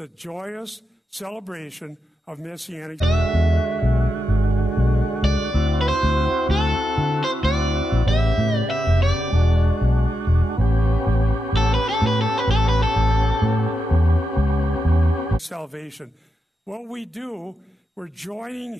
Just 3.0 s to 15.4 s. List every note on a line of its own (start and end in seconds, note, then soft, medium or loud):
3.00 3.23 E1 medium
3.00 5.50 D3 medium
3.00 5.49 G#3 medium
3.00 5.51 F#4 medium
3.00 4.50 E5 medium
3.34 3.57 E2 medium
3.82 4.06 B1 loud
4.28 4.65 G#1 medium
4.50 5.24 D5 medium
4.77 5.01 B1 medium
5.23 5.36 C#2 medium
5.23 5.81 D5 medium
5.52 5.91 D2 loud
5.52 8.02 C4 medium
5.52 8.02 E4 medium
5.52 8.03 F#4 medium
5.81 5.87 B4 medium
5.89 6.46 C5 medium
6.03 6.27 D2 medium
6.49 6.73 D2 medium
6.49 7.26 A4 medium
6.98 7.22 D3 medium
7.24 7.30 C5 medium
7.43 7.80 D2 medium
7.43 8.08 D5 medium
7.92 8.03 A#1 medium
8.05 8.30 A1 loud
8.05 9.30 C#3 medium
8.05 9.29 B3 medium
8.05 9.31 G4 medium
8.05 8.57 E5 medium
8.38 8.62 A2 medium
8.57 8.69 D5 medium
8.71 8.99 E5 medium
8.87 9.11 F1 medium
9.03 10.24 D5 medium
9.31 9.69 E1 medium
9.31 10.55 G#3 medium
9.31 10.56 D4 medium
9.35 10.57 F#4 medium
9.81 10.05 B1 medium
10.27 10.40 E1 medium
10.57 10.95 A1 loud
10.57 15.39 B3 medium
10.57 15.39 C#4 medium
10.57 15.39 G4 medium
11.07 11.31 A1 medium
11.53 11.77 A1 medium
11.57 11.72 A4 medium
11.75 11.86 B4 medium
11.89 12.04 A4 medium
12.02 12.26 A2 medium
12.07 12.18 B4 medium
12.21 12.38 A4 medium
12.38 12.49 B4 medium
12.48 12.85 A1 medium
12.48 12.66 A4 medium
12.69 12.81 B4 medium
12.83 14.03 A4 medium
12.96 13.31 A1 medium
13.42 13.66 A2 medium
13.91 14.15 E2 medium
14.37 14.74 C#2 medium
14.85 15.09 E2 medium
15.31 15.39 A1 medium